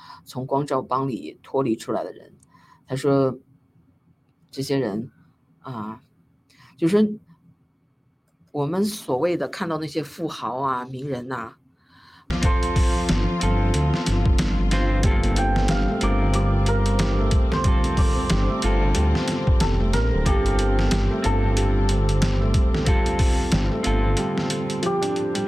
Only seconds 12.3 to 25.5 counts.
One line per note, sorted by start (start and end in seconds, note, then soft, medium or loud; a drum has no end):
12.30 15.05 F3 medium
12.30 12.40 F4 medium
12.30 15.05 F4 medium
12.30 12.41 A4 medium
12.30 13.59 D5 loud
12.30 snare soft
12.42 13.37 C4 medium
12.42 13.38 F4 medium
12.42 13.39 A4 medium
12.42 15.09 C5 loud
12.42 kick loud
12.42 closed hi-hat medium
12.63 closed hi-hat soft
12.76 kick medium
12.76 open hi-hat medium
13.09 13.26 G1 medium
13.09 snare loud
13.09 closed hi-hat medium
13.40 13.71 G1 medium
13.40 14.68 C4 medium
13.40 14.69 F4 medium
13.40 14.70 A4 medium
13.40 closed hi-hat medium
13.74 13.91 D2 medium
13.74 closed hi-hat medium
13.94 snare soft
14.06 14.24 G1 medium
14.06 snare soft
14.06 closed hi-hat medium
14.26 14.37 F1 medium
14.26 kick loud
14.38 15.02 G1 medium
14.38 snare loud
14.38 closed hi-hat medium
14.71 15.01 C4 medium
14.71 15.01 F4 medium
14.71 15.02 C5 loud
14.71 snare soft
14.71 closed hi-hat medium
15.03 15.67 G1 loud
15.03 15.68 G3 medium
15.03 15.98 A#3 medium
15.03 25.47 C4 medium
15.03 15.99 C4 medium
15.03 15.99 F4 medium
15.03 16.00 A4 medium
15.03 kick loud
15.03 closed hi-hat medium
15.23 closed hi-hat soft
15.36 17.45 G5 loud
15.36 closed hi-hat medium
15.56 snare medium
15.68 15.87 G1 medium
15.68 15.88 G3 medium
15.68 17.92 F5 loud
15.68 snare loud
15.68 closed hi-hat medium
15.89 16.01 A3 loud
16.01 17.30 G1 medium
16.01 17.61 C4 medium
16.01 17.62 F4 medium
16.01 17.62 A#4 medium
16.01 16.35 D5 loud
16.01 closed hi-hat medium
16.21 16.33 D3 medium
16.34 16.98 G3 medium
16.34 17.98 D5 loud
16.34 closed hi-hat medium
16.66 19.51 A#4 medium
16.66 closed hi-hat medium
16.86 closed hi-hat soft
16.99 17.18 G3 medium
16.99 snare loud
16.99 closed hi-hat medium
17.18 17.31 A3 loud
17.31 kick medium
17.31 closed hi-hat medium
17.52 17.64 D3 medium
17.52 20.17 C5 medium
17.52 snare soft
17.64 18.28 G3 medium
17.64 18.60 C4 medium
17.64 18.60 F4 medium
17.64 18.61 A4 medium
17.64 kick loud
17.64 closed hi-hat medium
17.84 closed hi-hat soft
17.97 20.45 D5 medium
17.97 kick medium
17.97 open hi-hat medium
18.29 18.48 G1 medium
18.29 18.48 G3 medium
18.29 snare loud
18.29 closed hi-hat medium
18.48 18.61 A3 medium
18.62 18.92 G1 medium
18.62 20.23 C4 medium
18.62 20.23 F4 medium
18.62 20.24 A4 medium
18.62 closed hi-hat medium
18.81 18.94 D3 medium
18.94 19.13 D2 medium
18.94 19.58 G3 medium
18.94 closed hi-hat medium
19.15 snare soft
19.28 snare soft
19.28 closed hi-hat medium
19.47 kick loud
19.60 19.96 F1 loud
19.60 19.79 G3 medium
19.60 19.69 A4 loud
19.60 snare loud
19.60 closed hi-hat medium
19.79 19.92 A3 loud
19.93 20.11 A#1 medium
19.93 21.31 A#4 loud
19.93 snare soft
19.93 closed hi-hat medium
20.12 20.25 D1 medium
20.12 20.25 D3 medium
20.24 20.89 G1 loud
20.24 20.89 G3 medium
20.24 21.20 C4 medium
20.24 21.21 F4 medium
20.24 23.40 G4 loud
20.24 21.22 A4 medium
20.24 kick loud
20.24 closed hi-hat medium
20.46 closed hi-hat soft
20.59 closed hi-hat medium
20.79 snare medium
20.91 21.09 G1 medium
20.91 21.09 G3 medium
20.91 snare loud
20.91 closed hi-hat medium
21.11 21.23 A3 loud
21.22 22.52 G1 medium
21.22 22.83 C4 medium
21.22 22.84 F4 medium
21.22 24.79 A4 loud
21.22 22.85 A4 medium
21.22 closed hi-hat medium
21.44 21.56 D3 medium
21.56 22.20 G3 medium
21.56 closed hi-hat medium
21.89 closed hi-hat medium
22.09 closed hi-hat medium
22.21 22.40 G3 medium
22.21 snare loud
22.21 closed hi-hat medium
22.40 22.53 A3 loud
22.54 kick medium
22.54 closed hi-hat medium
22.74 22.86 D3 medium
22.74 snare soft
22.85 23.51 G3 medium
22.85 23.80 C4 medium
22.85 23.82 F4 medium
22.85 23.82 A4 medium
22.85 kick loud
22.85 closed hi-hat medium
23.06 closed hi-hat soft
23.19 kick medium
23.19 open hi-hat medium
23.52 23.69 G1 medium
23.52 23.71 G3 medium
23.52 snare loud
23.52 closed hi-hat medium
23.71 23.83 A3 medium
23.83 24.15 G1 medium
23.83 25.44 C4 medium
23.83 25.45 F4 medium
23.83 25.45 A4 medium
23.83 closed hi-hat medium
24.04 24.16 D3 medium
24.17 24.35 G3 medium
24.17 closed hi-hat medium
24.38 snare soft
24.50 closed hi-hat medium
24.70 closed hi-hat soft
24.82 25.00 F3 loud
24.82 25.47 G4 loud
24.82 closed hi-hat medium
25.02 25.13 D4 loud
25.02 closed hi-hat medium
25.16 closed hi-hat soft
25.34 25.47 G3 loud
25.34 closed hi-hat medium